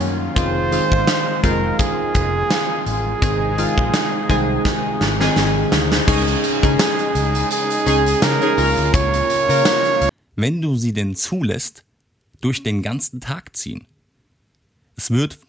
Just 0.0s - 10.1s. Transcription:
Already playing: synth keys D#3 F#3 A#3 C#4 F4, analog synth pad D#3 F#3 F4
0.00 fingered electric bass F#2, closed hi-hat
0.36 fingered electric bass F1, synth keys D#3 G#3 C4 F4, analog synth pad G#3, flugelhorn C5, kick, closed hi-hat
0.72 synth keys D#3 G#3 C4 F4, closed hi-hat
0.92 fingered electric bass G#1, kick
1.07 snare, closed hi-hat
1.43 fingered electric bass F1, synth keys D#3 G#3 C4 F4, flugelhorn A#4, kick, closed hi-hat
1.79 flugelhorn G#4, kick, closed hi-hat
2.15 fingered electric bass F1, kick, closed hi-hat
2.50 snare, closed hi-hat
2.86 fingered electric bass A1, flugelhorn G#4, closed hi-hat
3.22 fingered electric bass G#1, analog synth pad C3 G#3 D#4, synth keys D#3 G#3 C4 G#4, kick, closed hi-hat
3.58 synth keys D#3 G#3 C4 F4, closed hi-hat
3.78 fingered electric bass A#1, kick
3.94 snare, closed hi-hat
4.29 fingered electric bass C2, synth keys D#3 G#3 C4 G#4, kick, closed hi-hat
4.65 kick, snare
5.01 fingered electric bass G#1, snare
5.20 synth keys D#3 G#3 C4 G#4, snare
5.36 fingered electric bass G#1, snare
5.72 fingered electric bass D2, snare
5.92 snare
6.07 fingered electric bass C#2, analog synth pad C#3 G#3 D#4, synth keys C#4 D#4 G#4, kick, crash, tambourine
6.28 closed hi-hat
6.44 closed hi-hat, tambourine
6.63 fingered electric bass C#3, synth keys C#4 D#4 G#4, kick, closed hi-hat
6.79 flugelhorn G#4, snare, closed hi-hat, tambourine
6.99 closed hi-hat
7.15 fingered electric bass C#2, closed hi-hat, tambourine
7.35 closed hi-hat
7.51 flugelhorn G#4, closed hi-hat, tambourine
7.70 closed hi-hat
7.86 fingered electric bass C#2, synth keys C#4 D#4 G#4, closed hi-hat, tambourine
8.06 closed hi-hat
8.22 fingered electric bass C#3, flugelhorn A#4, snare, closed hi-hat, tambourine
8.41 synth keys C#4 D#4 G#4, closed hi-hat
8.57 fingered electric bass C#2, analog synth pad A#3 F4, synth keys C#4 F4 A#4, open hi-hat, tambourine
8.78 fingered electric bass D2, closed hi-hat
8.94 fingered electric bass C#2, flugelhorn C#5, kick, closed hi-hat, tambourine
9.14 closed hi-hat
9.30 closed hi-hat, tambourine
9.49 fingered electric bass C#3, synth keys C#4 F4 A#4, closed hi-hat
9.65 snare, closed hi-hat, tambourine
9.85 closed hi-hat
10.01 fingered electric bass C#2, closed hi-hat, tambourine

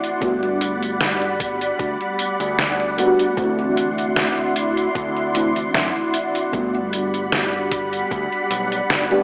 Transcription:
Already playing: fm electric piano E3 A3 C4 D4 E4, string machine E4 D5 F#5 C6
0.04 closed hi-hat, tambourine
0.20 fingered electric bass G1, fm electric piano G3 A3 B3 D4 F#4, string machine G3 B5, kick, closed hi-hat, tambourine
0.43 closed hi-hat
0.61 closed hi-hat, tambourine
0.83 closed hi-hat, tambourine
1.01 snare, closed hi-hat, tambourine
1.22 closed hi-hat
1.40 kick, closed hi-hat, tambourine
1.61 closed hi-hat, tambourine
1.79 fingered electric bass D2, kick, closed hi-hat, tambourine
2.01 closed hi-hat
2.19 closed hi-hat, tambourine
2.40 fingered electric bass D2, closed hi-hat, tambourine
2.59 snare, closed hi-hat, tambourine
2.80 closed hi-hat
2.97 fingered electric bass G1, fm electric piano G3 A3 B3 D4 F#4, closed hi-hat, tambourine
3.19 closed hi-hat, tambourine
3.36 fingered electric bass D2, fm electric piano E3 A3 C4 D4 F#4, string machine E4 C6, kick, closed hi-hat, tambourine
3.59 closed hi-hat
3.77 closed hi-hat, tambourine
3.98 closed hi-hat, tambourine
4.16 snare, closed hi-hat, tambourine
4.38 closed hi-hat
4.56 closed hi-hat, tambourine
4.77 closed hi-hat, tambourine
4.95 fingered electric bass D2, kick, closed hi-hat, tambourine
5.17 closed hi-hat
5.34 fm electric piano E3 A3 C4 D4 E4, closed hi-hat, tambourine
5.56 closed hi-hat, tambourine
5.74 fingered electric bass F#2, snare, closed hi-hat, tambourine
5.96 closed hi-hat
6.14 closed hi-hat, tambourine
6.35 closed hi-hat, tambourine
6.52 fingered electric bass G1, fm electric piano G3 A3 B3 D4 F#4, string machine G3 D5 F#5 B5, kick, closed hi-hat, tambourine
6.75 closed hi-hat
6.93 closed hi-hat, tambourine
7.14 closed hi-hat, tambourine
7.32 snare, closed hi-hat, tambourine
7.53 closed hi-hat
7.71 kick, closed hi-hat, tambourine
7.93 closed hi-hat, tambourine
8.11 fingered electric bass D2, kick, closed hi-hat, tambourine
8.32 closed hi-hat
8.51 fingered electric bass B1, closed hi-hat, tambourine
8.72 closed hi-hat, tambourine
8.90 fingered electric bass G1, snare, closed hi-hat, tambourine
9.10 fm electric piano G3 A3 B3 D4 G4, closed hi-hat

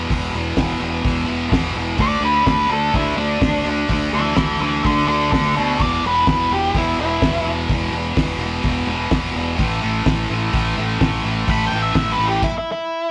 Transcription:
Already playing: distorted electric guitar B2 E3
0.10 fingered electric bass E1, distorted electric guitar E2 B2 E3, kick, open hi-hat
0.33 fingered electric bass E1, distorted electric guitar B2 E3
0.56 fingered electric bass E1, distorted electric guitar E2 B2 E3, kick, snare, open hi-hat
0.80 fingered electric bass E1, distorted electric guitar B2 E3
1.03 fingered electric bass E1, distorted electric guitar E2 B2 E3, kick, open hi-hat
1.25 distorted electric guitar E2 B2 E3
1.29 fingered electric bass E1
1.49 fingered electric bass E1, distorted electric guitar E2 B2 E3, kick, snare, open hi-hat
1.73 fingered electric bass E1, distorted electric guitar B2 E3
1.96 fingered electric bass D2, distorted electric guitar D3 A3 D4, kick, open hi-hat
2.01 lead electric guitar D5
2.21 fingered electric bass D2, distorted electric guitar A3 D4
2.25 lead electric guitar B4
2.44 fingered electric bass D2, distorted electric guitar D3 A3 D4, lead electric guitar B4, kick, snare, open hi-hat
2.67 fingered electric bass D2, distorted electric guitar A3 D4, lead electric guitar A4
2.91 fingered electric bass D2, distorted electric guitar D3 A3 D4, lead electric guitar E4, kick, open hi-hat
3.15 fingered electric bass D2, distorted electric guitar D3 A3 D4, lead electric guitar D4
3.39 fingered electric bass D2, distorted electric guitar D3 A3, kick, snare, open hi-hat
3.43 distorted electric guitar D4
3.64 fingered electric bass D2, distorted electric guitar A3 D4
3.87 fingered electric bass D2, distorted electric guitar D3 A3 D4, kick, open hi-hat
4.13 fingered electric bass D2, distorted electric guitar A3 D4, lead electric guitar B4 E5
4.34 fingered electric bass D2, distorted electric guitar D3 A3 D4, lead electric guitar B4 E5, kick, snare, open hi-hat
4.60 fingered electric bass D2, distorted electric guitar A3 D4, lead electric guitar B4 E5
4.83 fingered electric bass D2, distorted electric guitar D3 A3, lead electric guitar A4 D5, kick, open hi-hat
4.88 distorted electric guitar D4
5.06 fingered electric bass D2, distorted electric guitar D3 A3 D4, lead electric guitar A4 D5
5.30 fingered electric bass D2, distorted electric guitar D3 A3, lead electric guitar A4 D5, kick, snare, open hi-hat
5.34 distorted electric guitar D4
5.56 fingered electric bass D2, distorted electric guitar A3 D4, lead electric guitar F#4 B4
5.79 fingered electric bass E1, distorted electric guitar E2 B2 E3, lead electric guitar D5, kick, open hi-hat
6.03 fingered electric bass E1, distorted electric guitar B2 E3, lead electric guitar B4
6.27 fingered electric bass E1, distorted electric guitar E2 B2 E3, lead electric guitar B4, kick, snare, open hi-hat
6.51 fingered electric bass E1, distorted electric guitar B2 E3, lead electric guitar G4
6.74 fingered electric bass E1, distorted electric guitar E2 B2 E3, lead electric guitar E4, kick, open hi-hat
6.98 fingered electric bass E1, distorted electric guitar E2 B2 E3, lead electric guitar E4
7.21 fingered electric bass E1, distorted electric guitar E2 B2 E3, kick, snare, open hi-hat
7.45 fingered electric bass E1, distorted electric guitar B2 E3
7.69 fingered electric bass E1, distorted electric guitar E2 B2 E3, kick, open hi-hat
7.92 fingered electric bass E1, distorted electric guitar E3
7.96 distorted electric guitar B2
8.16 fingered electric bass E1, distorted electric guitar E2 B2 E3, kick, snare, open hi-hat
8.38 fingered electric bass E1, distorted electric guitar E3
8.43 distorted electric guitar B2
8.63 fingered electric bass E1, distorted electric guitar E2 B2 E3, kick, open hi-hat
8.87 fingered electric bass E1, distorted electric guitar B2 E3
8.91 distorted electric guitar E2
9.10 fingered electric bass E1, distorted electric guitar E2 B2, kick, snare, open hi-hat
9.15 distorted electric guitar E3
9.32 fingered electric bass E1, distorted electric guitar B2 E3
9.56 fingered electric bass A1, distorted electric guitar A2 E3, kick, open hi-hat
9.61 distorted electric guitar A3
9.82 fingered electric bass A1, distorted electric guitar E3 A3
10.06 fingered electric bass A1, distorted electric guitar A2 E3 A3, kick, snare, open hi-hat
10.30 fingered electric bass A1, distorted electric guitar A3
10.34 distorted electric guitar E3
10.51 fingered electric bass A1, distorted electric guitar A2 E3 A3, kick, open hi-hat
10.77 fingered electric bass A1, distorted electric guitar A2 E3 A3
10.99 fingered electric bass A1, distorted electric guitar A2 E3 A3, kick, snare, open hi-hat
11.23 fingered electric bass A1, distorted electric guitar E3 A3
11.47 fingered electric bass A1, distorted electric guitar A2 E3 A3, lead electric guitar B5, kick, open hi-hat
11.67 lead electric guitar G5
11.72 fingered electric bass A1, distorted electric guitar E3 A3
11.82 lead electric guitar E5
11.94 fingered electric bass A1, distorted electric guitar A2 E3 A3, lead electric guitar E5, kick, snare, open hi-hat
12.12 lead electric guitar B4
12.17 fingered electric bass A1, distorted electric guitar A3
12.22 distorted electric guitar E3
12.28 lead electric guitar G4
12.42 lead electric guitar E4, kick, crash
12.58 lead electric guitar E4
12.72 lead electric guitar E4

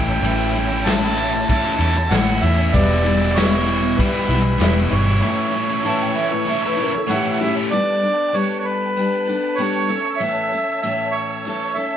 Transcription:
Already playing: fingered electric bass A1, overdriven electric guitar A2 E3, steel-string acoustic guitar A3 C#4 E4, tonewheel organ C#5 E5 A5 E6, accordion G5
0.06 overdriven electric guitar C#4 E4
0.10 overdriven electric guitar A3
0.21 fingered electric bass A1, overdriven electric guitar A2 E3 A3 C#4 E4, steel-string acoustic guitar A2 E3 A3 C#4 E4, ride, shaker
0.54 steel-string acoustic guitar A3 C#4 E4, ride, shaker
0.69 overdriven electric guitar A3 C#4 E4
0.84 overdriven electric guitar A2 E3 A3 C#4 E4, steel-string acoustic guitar A2 E3 A3 C#4 E4, accordion A5, snare, ride, shaker
1.16 overdriven electric guitar E3 A3 C#4 E4, ride, shaker
1.33 muted overdriven electric guitar stroke
1.47 overdriven electric guitar E3 A3 C#4 E4, steel-string acoustic guitar E3 A3 C#4 E4, accordion A5, kick, ride, shaker
1.64 overdriven electric guitar A3 C#4 E4
1.78 fingered electric bass E2, overdriven electric guitar E3 A3 C#4, steel-string acoustic guitar A3 C#4 E4, ride, shaker
1.84 overdriven electric guitar E4
1.96 muted overdriven electric guitar stroke
2.09 fingered electric bass A1, steel-string acoustic guitar A2 E3 A3 C#4 E4, overdriven electric guitar A2 E3 A3, accordion F#5, snare, ride, shaker
2.13 overdriven electric guitar C#4 E4
2.41 fingered electric bass E2, steel-string acoustic guitar C#4 E4, accordion E5, ride, shaker
2.45 steel-string acoustic guitar A3
2.58 overdriven electric guitar A3 C#4 E4
2.71 fingered electric bass E1, steel-string acoustic guitar E2 B2 E3 G3 B3 E4, overdriven electric guitar E2 B2 E3, tonewheel organ B4 E5 G5, accordion D5, kick, ride, shaker
2.75 overdriven electric guitar G3 B3 E4
3.04 steel-string acoustic guitar E3 G3 B3 E4, ride, shaker
3.19 overdriven electric guitar E3 G3 B3 E4
3.34 overdriven electric guitar E2 B2 E3 G3 B3, steel-string acoustic guitar E2 B2 E3 G3 B3 E4, accordion C#5, ride, shaker
3.38 overdriven electric guitar E4, snare
3.65 overdriven electric guitar E3 G3, ride, shaker
3.69 overdriven electric guitar B3 E4
3.82 muted overdriven electric guitar stroke
3.96 overdriven electric guitar E3 G3 B3 E4, steel-string acoustic guitar E3 G3 B3, accordion B4, kick, ride, shaker
4.01 steel-string acoustic guitar E4
4.13 overdriven electric guitar E3 G3 B3 E4
4.27 fingered electric bass B1, overdriven electric guitar E3 G3 B3, steel-string acoustic guitar B3 E4, ride, shaker
4.31 steel-string acoustic guitar E3 G3, overdriven electric guitar E4
4.43 muted overdriven electric guitar stroke
4.58 fingered electric bass E1, overdriven electric guitar E2 B2 E3 G3 B3 E4, steel-string acoustic guitar E2 B2 E3 G3 B3 E4, accordion B4, snare, ride, shaker
4.90 fingered electric bass G1, steel-string acoustic guitar E3 G3 B3 E4, accordion C#5, ride, shaker
5.06 overdriven electric guitar E3 G3 B3 E4
5.20 overdriven electric guitar A2 E3 A3 C#4 E4, steel-string acoustic guitar A2 E3 A3 C#4 E4, tonewheel organ C#5 A5
5.52 steel-string acoustic guitar A3 C#4 E4
5.68 overdriven electric guitar A3 C#4 E4
5.83 overdriven electric guitar A2 E3 A3 C#4 E4, steel-string acoustic guitar A2 E3 A3 C#4 E4, upright piano A5
6.02 upright piano G5
6.15 overdriven electric guitar E3 A3 C#4 E4, upright piano E5
6.31 upright piano B4, muted overdriven electric guitar stroke
6.45 overdriven electric guitar E3 A3 C#4 E4, steel-string acoustic guitar E3 A3 C#4 E4, upright piano E5
6.62 overdriven electric guitar A3 C#4 E4, upright piano B4
6.77 overdriven electric guitar E3 A3, steel-string acoustic guitar A3 C#4 E4
6.81 overdriven electric guitar C#4 E4, upright piano A#4
6.94 upright piano A4, muted overdriven electric guitar stroke
7.07 overdriven electric guitar A2 E3 A3 C#4, steel-string acoustic guitar A2 E3 A3 C#4 E4, accordion F#5
7.11 overdriven electric guitar E4, upright piano G4
7.32 accordion F#5
7.39 steel-string acoustic guitar A3 C#4 E4, upright piano F#4 G4, accordion E5
7.55 overdriven electric guitar C#4 E4
7.59 overdriven electric guitar A3
7.70 steel-string acoustic guitar G3 B3 D4 A4, tonewheel organ B4 G5 A5, accordion D5
8.02 steel-string acoustic guitar B3 D4 A4
8.33 steel-string acoustic guitar G3 B3 D4 A4, accordion C#5
8.59 accordion C#5
8.65 accordion B4
8.97 steel-string acoustic guitar G3 B3 D4 A4
9.27 steel-string acoustic guitar B3 D4 A4
9.56 steel-string acoustic guitar G3 B3, accordion C#5
9.60 steel-string acoustic guitar D4 A4
9.88 steel-string acoustic guitar A3 C#4 A4, tonewheel organ C#5 E5 A5 E6
10.17 steel-string acoustic guitar A2 E3 A3, accordion E5
10.21 steel-string acoustic guitar C#4 A4
10.52 steel-string acoustic guitar A3 C#4 A4
10.82 steel-string acoustic guitar A2 E3 A3 C#4 A4, accordion E5
11.11 accordion C#5
11.45 steel-string acoustic guitar E3 A3 C#4 A4
11.74 steel-string acoustic guitar A3 C#4 A4, accordion E5

